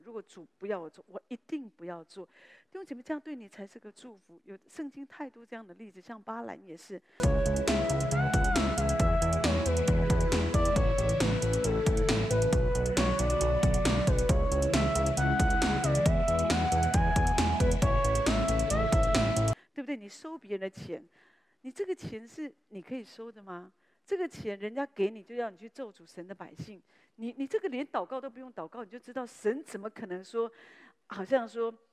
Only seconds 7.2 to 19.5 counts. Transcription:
7.23 analog synth bass C#2, string machine C#3 E3 G#3 E4, analog synth lead C#5, kick, closed hi-hat
7.46 analog synth bass C#2, closed hi-hat
7.56 closed hi-hat
7.68 analog synth bass C#2, analog synth lead E5, snare, closed hi-hat
7.90 analog synth bass C#2, closed hi-hat
8.00 closed hi-hat
8.11 analog synth bass C#2, analog synth lead F#5, closed hi-hat
8.34 analog synth bass C#2, kick, closed hi-hat
8.44 closed hi-hat
8.56 analog synth bass C#2, analog synth lead E5, snare, closed hi-hat
8.77 analog synth bass C#2, analog synth lead E5, closed hi-hat
8.89 closed hi-hat
9.00 analog synth bass E2, string machine B2 G#3, analog synth lead E5, kick, closed hi-hat
9.22 analog synth bass E2, closed hi-hat
9.33 closed hi-hat
9.44 analog synth bass E2, analog synth lead C#5, snare, closed hi-hat
9.66 analog synth bass E2, analog synth lead B4, closed hi-hat
9.77 closed hi-hat
9.88 analog synth bass E2, kick, closed hi-hat
10.10 analog synth bass E2, kick, closed hi-hat
10.21 closed hi-hat
10.32 analog synth bass E2, snare, closed hi-hat
10.54 analog synth bass E2, analog synth lead D5, kick, closed hi-hat
10.65 closed hi-hat
10.76 analog synth bass A1, string machine C#3 A3, analog synth lead C#5, kick, closed hi-hat
10.98 analog synth bass A1, closed hi-hat
11.09 closed hi-hat
11.20 analog synth bass A1, analog synth lead B4, snare, closed hi-hat
11.42 analog synth bass A1, closed hi-hat
11.53 closed hi-hat
11.64 analog synth bass A1, analog synth lead A4, closed hi-hat
11.86 analog synth bass A1, kick, closed hi-hat
11.97 closed hi-hat
12.09 analog synth bass A1, snare, closed hi-hat
12.30 analog synth bass A1, analog synth lead B4, closed hi-hat
12.42 closed hi-hat
12.52 analog synth bass B1, string machine D3 F#3 B3 F#4, analog synth lead B4, kick, closed hi-hat
12.75 analog synth bass B1, closed hi-hat
12.86 closed hi-hat
12.96 analog synth bass B1, analog synth lead C#5, snare, closed hi-hat
13.19 analog synth bass B1, analog synth lead D5, closed hi-hat
13.30 closed hi-hat
13.41 analog synth bass B1, closed hi-hat
13.63 analog synth bass B1, kick, closed hi-hat
13.74 closed hi-hat
13.85 analog synth bass B1, snare, closed hi-hat
14.07 analog synth bass B1, analog synth lead B4, kick, closed hi-hat
14.19 closed hi-hat
14.29 analog synth bass C#2, string machine C#3 E3 G#3 E4, analog synth lead C#5, kick, closed hi-hat
14.51 analog synth bass C#2, closed hi-hat
14.62 closed hi-hat
14.73 analog synth bass C#2, analog synth lead E5, snare, closed hi-hat
14.95 analog synth bass C#2, closed hi-hat
15.06 closed hi-hat
15.17 analog synth bass C#2, analog synth lead F#5, closed hi-hat
15.39 analog synth bass C#2, kick, closed hi-hat
15.50 closed hi-hat
15.62 analog synth bass C#2, snare, closed hi-hat
15.83 analog synth bass C#2, analog synth lead D5, closed hi-hat
15.95 closed hi-hat
16.05 analog synth bass E2, string machine B2, analog synth lead E5, kick, closed hi-hat
16.28 analog synth bass E2, closed hi-hat
16.39 closed hi-hat
16.49 analog synth bass E2, analog synth lead F#5, snare, closed hi-hat
16.72 analog synth bass E2, closed hi-hat
16.83 closed hi-hat
16.94 analog synth bass E2, analog synth lead G#5, kick, closed hi-hat
17.16 analog synth bass E2, kick, closed hi-hat
17.27 closed hi-hat
17.38 analog synth bass E2, snare, closed hi-hat
17.60 analog synth bass E2, analog synth lead B4, kick, closed hi-hat
17.71 closed hi-hat
17.82 analog synth bass A1, string machine C#3 A3, analog synth lead C#5, kick, closed hi-hat
18.04 analog synth bass A1, closed hi-hat
18.15 closed hi-hat
18.26 analog synth bass A1, analog synth lead E5, snare, closed hi-hat
18.48 analog synth bass A1, closed hi-hat
18.59 closed hi-hat
18.70 analog synth bass A1, analog synth lead E5, closed hi-hat
18.92 analog synth bass A1, kick, closed hi-hat
19.03 closed hi-hat
19.14 analog synth bass A1, snare, closed hi-hat
19.36 analog synth bass A1, closed hi-hat
19.48 closed hi-hat

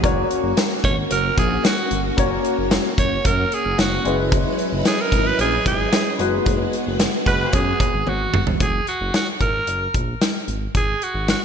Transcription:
Already playing: string machine F#4
0.03 analog synth bass F#1, grand piano A#3 C#4 F#4 C#5, string machine A#3 C#4, kick, closed hi-hat, cowbell
0.31 closed hi-hat
0.43 analog synth bass F#1
0.57 snare, closed hi-hat, cowbell
0.84 analog synth bass G#1, alto saxophone C#5, kick, closed hi-hat
1.11 analog synth bass F#1, alto saxophone A#4, closed hi-hat, cowbell
1.38 analog synth bass A#1, alto saxophone G#4, kick, closed hi-hat
1.64 alto saxophone F#4, snare, closed hi-hat, cowbell
1.91 analog synth bass G1, closed hi-hat
2.17 analog synth bass F#1, grand piano A#3 C#4 F#4 C#5, kick, closed hi-hat, cowbell
2.45 closed hi-hat
2.58 analog synth bass F#1
2.71 snare, closed hi-hat, cowbell
2.98 analog synth bass F#1, alto saxophone C#5, kick, closed hi-hat
3.25 analog synth bass F#2, alto saxophone A#4, kick, closed hi-hat, cowbell
3.52 alto saxophone G#4, closed hi-hat
3.65 analog synth bass F#1
3.78 analog synth bass F#1, alto saxophone F#4, snare, closed hi-hat, cowbell
4.04 analog synth bass F#1, string machine F#3 C#4 E4 B4 D#5, grand piano G#3 C#4 E4 B4, closed hi-hat
4.32 kick, closed hi-hat, cowbell
4.59 closed hi-hat
4.72 analog synth bass F#1
4.85 alto saxophone G#4, snare, closed hi-hat, cowbell
5.01 alto saxophone A#4
5.12 analog synth bass G#1, kick, closed hi-hat
5.27 alto saxophone B4
5.39 analog synth bass A#1, alto saxophone G#4, closed hi-hat, cowbell
5.66 analog synth bass G#1, alto saxophone G#4, kick, closed hi-hat
5.92 snare, closed hi-hat, cowbell
6.18 analog synth bass F#1, grand piano G#3 D#4 F#4 B4, string machine G#3 B3 F#4, closed hi-hat
6.46 analog synth bass F#1, kick, closed hi-hat, cowbell
6.73 closed hi-hat
6.87 analog synth bass F#1
7.00 snare, closed hi-hat, cowbell
7.26 analog synth bass F#1, horn section G#3 F#4 B4, alto saxophone B4, kick, closed hi-hat
7.53 analog synth bass F#2, alto saxophone G#4, kick, closed hi-hat, cowbell
7.80 kick, closed hi-hat, cowbell
7.94 analog synth bass G#1
8.07 analog synth bass G#1, alto saxophone F#4, high tom, cowbell
8.34 analog synth bass G1, mid tom
8.47 floor tom
8.60 analog synth bass F#1, alto saxophone G#4, kick, closed hi-hat
8.87 alto saxophone F#4, closed hi-hat
9.01 analog synth bass F#1
9.14 alto saxophone F#4, snare, closed hi-hat
9.41 analog synth bass G#1, alto saxophone A#4, kick, closed hi-hat
9.67 analog synth bass F#1, closed hi-hat
9.94 analog synth bass A#1, kick, closed hi-hat
10.21 snare, closed hi-hat
10.48 analog synth bass G#1, closed hi-hat
10.75 analog synth bass G#1, alto saxophone G#4, kick, closed hi-hat
11.02 alto saxophone F#4, closed hi-hat
11.14 analog synth bass G#1
11.28 alto saxophone F#4, snare, closed hi-hat

